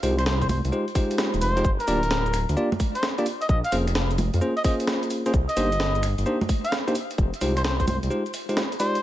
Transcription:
0.03 detuned saw bass C2, tine electric piano G#3 D#4 F4 G4 C5, open hi-hat, cabasa
0.18 muted trumpet C5, finger snap, closed hi-hat, cabasa
0.26 muted trumpet C5, snare, cabasa
0.41 muted trumpet C5, kick, closed hi-hat, cabasa
0.49 muted trumpet C5, open hi-hat, high conga, cabasa
0.65 detuned saw bass C2, closed hi-hat, cabasa
0.72 tine electric piano G#3 D#4 F4 G4 C5, cabasa
0.88 closed hi-hat
0.95 tine electric piano G#3 D#4 F4 G4 C5, kick, open hi-hat, cabasa
1.11 closed hi-hat, cabasa
1.18 snare, cabasa
1.34 detuned saw bass D#1, closed hi-hat, cabasa
1.41 detuned saw bass F1, muted trumpet C5, open hi-hat, cabasa
1.57 tine electric piano G#3 D#4 F4 G4 C5, closed hi-hat, cabasa
1.65 kick, cabasa
1.80 muted trumpet A#4, closed hi-hat, cabasa
1.88 detuned saw bass D1, tine electric piano A#3 D4 F4 G4 D5, open hi-hat, cabasa
2.03 closed hi-hat, cabasa
2.11 snare, cabasa
2.26 closed hi-hat, cabasa
2.34 finger snap, open hi-hat, cabasa
2.49 detuned saw bass D2, closed hi-hat, cabasa
2.57 tine electric piano A#3 D4 F4 G4 D5, cabasa
2.72 closed hi-hat, high conga
2.80 kick, open hi-hat, cabasa
2.95 muted trumpet C5, closed hi-hat, cabasa
3.03 snare, cabasa
3.18 tine electric piano A#3 D4 F4 G4 D5, closed hi-hat, cabasa
3.26 open hi-hat, cabasa
3.42 muted trumpet D#5, closed hi-hat, cabasa
3.49 detuned saw bass A#1, muted trumpet D#5, kick, cabasa
3.64 muted trumpet F5, closed hi-hat, cabasa
3.72 detuned saw bass F1, tine electric piano A#3 C#4 F4 G#4 C5, open hi-hat, cabasa
3.88 finger snap, closed hi-hat, cabasa
3.95 snare, cabasa
4.11 closed hi-hat, cabasa
4.18 open hi-hat, high conga, cabasa
4.34 detuned saw bass F2, closed hi-hat, cabasa
4.41 tine electric piano A#3 C#4 F4 G#4 C5, cabasa
4.57 muted trumpet D#5, closed hi-hat
4.64 tine electric piano A#3 C#4 F4 G#4 C5, muted trumpet D#5, kick, open hi-hat, cabasa
4.80 closed hi-hat, cabasa
4.87 snare, cabasa
5.03 closed hi-hat, cabasa
5.10 open hi-hat, cabasa
5.26 tine electric piano A#3 C#4 F4 G#4 C5, closed hi-hat, cabasa
5.34 detuned saw bass C2, kick, cabasa
5.49 muted trumpet D#5, closed hi-hat, cabasa
5.57 detuned saw bass G1, tine electric piano A#3 D4 D#4 G4 C5, open hi-hat, cabasa
5.72 closed hi-hat, cabasa
5.80 snare, cabasa
5.95 closed hi-hat, cabasa
6.03 finger snap, open hi-hat, cabasa
6.18 detuned saw bass G1, closed hi-hat, cabasa
6.26 tine electric piano A#3 D4 D#4 G4 C5, cabasa
6.41 closed hi-hat, high conga
6.49 kick, open hi-hat, cabasa
6.64 muted trumpet F5, closed hi-hat, cabasa
6.72 snare, cabasa
6.88 tine electric piano A#3 D4 D#4 G4 C5, closed hi-hat, cabasa
6.95 open hi-hat, cabasa
7.11 closed hi-hat, cabasa
7.18 detuned saw bass F1, kick, cabasa
7.34 closed hi-hat, cabasa
7.41 detuned saw bass C2, tine electric piano G#3 D#4 F4 G4 C5, open hi-hat, cabasa
7.57 muted trumpet C5, finger snap, closed hi-hat, cabasa
7.64 muted trumpet C5, snare, cabasa
7.79 muted trumpet C5, kick, closed hi-hat, cabasa
7.87 muted trumpet C5, open hi-hat, high conga, cabasa
8.03 detuned saw bass C2, closed hi-hat, cabasa
8.10 tine electric piano G#3 D#4 F4 G4 C5, cabasa
8.26 closed hi-hat, cabasa
8.34 open hi-hat, cabasa
8.49 tine electric piano G#3 D#4 F4 G4 C5, closed hi-hat, cabasa
8.57 snare, cabasa
8.72 closed hi-hat, cabasa
8.80 tine electric piano G#3 D#4 F4 G4 D5, muted trumpet C5, open hi-hat, cabasa
8.95 closed hi-hat, cabasa

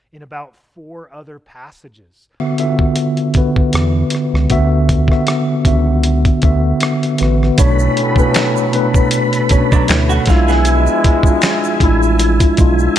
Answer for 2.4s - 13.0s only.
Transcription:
Already playing: tine electric piano D3 B3 F#4 E5
2.58 tine electric piano D3 B3 F4 E5, closed hi-hat
2.66 tine electric piano F#4
2.79 kick
2.96 closed hi-hat
3.17 closed hi-hat
3.34 tine electric piano D3 B3 F#4 B4, kick, closed hi-hat
3.56 kick
3.73 analog synth bass E2, cross-stick, closed hi-hat
4.10 closed hi-hat
4.15 cross-stick
4.34 analog synth bass C#2, cross-stick
4.50 analog synth bass D2, tine electric piano D3 B3 F#4 E5, kick, closed hi-hat
4.89 kick, closed hi-hat
5.08 tine electric piano D3 B3 F#4, kick, cross-stick
5.12 tine electric piano E5
5.27 cross-stick, closed hi-hat
5.65 analog synth bass C#2, tine electric piano B3 D4 F#4 E5, kick, closed hi-hat
6.03 closed hi-hat
6.25 kick, closed hi-hat
6.42 analog synth bass D2, tine electric piano D3 B3 F#4 E5, kick, closed hi-hat
6.80 cross-stick, closed hi-hat
7.03 closed hi-hat
7.18 analog synth bass A1, tine electric piano D3 B3 F#4 B4, closed hi-hat
7.23 cross-stick
7.43 cross-stick
7.58 analog synth bass B1, trombone section A2 F#3 C#4, tine electric piano B2 A3 D4 C#5, tonewheel organ A4 B4 B5, kick, closed hi-hat, shaker
7.79 shaker
7.97 closed hi-hat
8.16 tine electric piano B2 A3 D4 B4, kick, shaker
8.34 finger snap, snare, closed hi-hat, shaker
8.57 shaker
8.73 tine electric piano B2 A3 D4 B4, closed hi-hat
8.94 kick, shaker
9.11 closed hi-hat, shaker
9.33 closed hi-hat, shaker
9.49 tine electric piano B2 A3 C#4 C#5, kick, closed hi-hat, shaker
9.58 tine electric piano D4
9.72 hollow-body jazz guitar F#3 D4, kick, shaker
9.88 analog synth bass D2, hollow-body jazz guitar E4, finger snap, snare, closed hi-hat, shaker
10.09 hollow-body jazz guitar A3 F#4, shaker
10.26 analog synth bass B1, trombone section B2 G#3 E4, hollow-body jazz guitar G#3 F4, tine electric piano G#3 D4, kick, closed hi-hat, shaker
10.30 tonewheel organ F3 E5 G#5, tine electric piano E4, snare
10.48 hollow-body jazz guitar B3 G#4, snare, shaker
10.65 closed hi-hat, shaker
10.87 shaker
11.04 kick, closed hi-hat
11.23 tine electric piano G#3 D4, kick, shaker
11.27 tine electric piano F4
11.42 finger snap, snare, closed hi-hat, shaker
11.43 finger snap
11.64 shaker
11.80 analog synth bass A1, tine electric piano G#3 D4 E4, kick, closed hi-hat
12.03 shaker
12.19 closed hi-hat, shaker
12.40 kick, closed hi-hat, shaker
12.57 analog synth bass B1, tine electric piano G#3 D4 F4, kick, closed hi-hat, shaker
12.79 shaker

